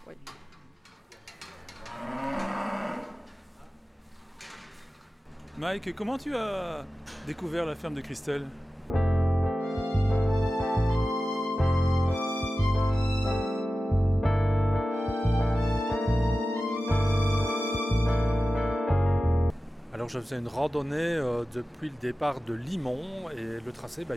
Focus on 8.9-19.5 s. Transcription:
<<
  \new Staff \with { instrumentName = "Violin section" } { \time 4/4 \key g \dorian \tempo 4 = 90 r4 f''4 a''4 c'''4 | c'''8. d'''8. c'''8 e'''4 r4 | r4 g''4 a''8 bes''4 c'''16 d'''16~ | d'''2~ d'''8. r4 r16 | }
  \new Staff \with { instrumentName = "Tine electric piano" } { \time 4/4 \key g \dorian << { r1 | r1 | r1 | r2 r8 e''8 gis''16 ais''8. | } \\ { <a c' e' g'>8 r16 <e a c' g'>8. r16 <a c' e' a'>8 r16 <a c' e' g'>4~ <a c' e' g'>16 r16 | <a c' e' g'>8 r16 <a c' e' a'>8. r16 <a c' e' a'>8 r16 <g a c' e' g'>4~ <g a c' e' g'>16 r16 | <bes d' e' a'>8 r16 <bes d' e' a'>8. r16 <bes d' e' a'>8 r16 <a bes d' e'>4~ <a bes d' e'>16 r16 | <bes d' e' a'>8 r16 <bes d' e' g' a'>8. r16 <bes d' e' a'>8 r16 <bes d' e' a'>8 <ais cis' eis' gis'>8. r16 | } >> }
  \new Staff \with { instrumentName = "Fingered electric bass" } { \clef bass \time 4/4 \key g \dorian f,,4 r8 g,,4 r16 a,,8 r8. | f,,4 r8 g,,4~ g,,16 r8. fis,,8 | g,,4 r8 a,,4 r16 bes,,8 r8. | g,,4 r8 a,,4~ a,,16 r16 fis,,8 e,,8 | }
>>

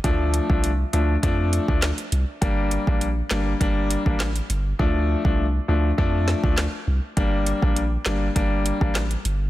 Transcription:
<<
  \new Staff \with { instrumentName = "Grand piano" } { \time 4/4 \key g \minor \tempo 4 = 101 <f a d'>8. <f a d'>16 r8 <f a d'>16 r16 <f a d'>8. <f a d'>16 r4 | <g bes d'>8. <g bes d'>16 r8 <g bes d'>16 r16 <g bes d'>8. <g bes d'>16 r4 | <f a d'>8. <f a d'>16 r8 <f a d'>16 r16 <f a d'>8. <f a d'>16 r4 | <g bes d'>8. <g bes d'>16 r8 <g bes d'>16 r16 <g bes d'>8. <g bes d'>16 r4 | }
  \new Staff \with { instrumentName = "Sub bass" } { \clef bass \time 4/4 \key g \minor d,8. c,8. d,8 f,8. d,8 r16 c,16 r16 | g,,8. bes,,8. g,,8 g,,8. a,,8. g,,8 | d,8. c,8. d,8 f,8. d,8 r16 c,16 r16 | g,,8. bes,,8. g,,8 g,,8. a,,8. g,,8 | }
  \new DrumStaff \with { instrumentName = "Drums" } \drummode { \time 4/4 <hh bd>8 hh16 bd16 hh8 hh8 <hh bd>8 hh16 bd16 <hc hh sn>16 hh16 hh8 | <hh bd>8 hh16 bd16 hh8 <hc hh sn>8 <hh bd>8 hh16 bd16 <hc hh sn>16 hh16 hh8 | bd8. bd16 r4 bd8 sn16 bd16 <hc sn>4 | <hh bd>8 hh16 bd16 hh8 <hc hh sn>8 <hh bd>8 hh16 bd16 <hc hh sn>16 hh16 hh8 | }
>>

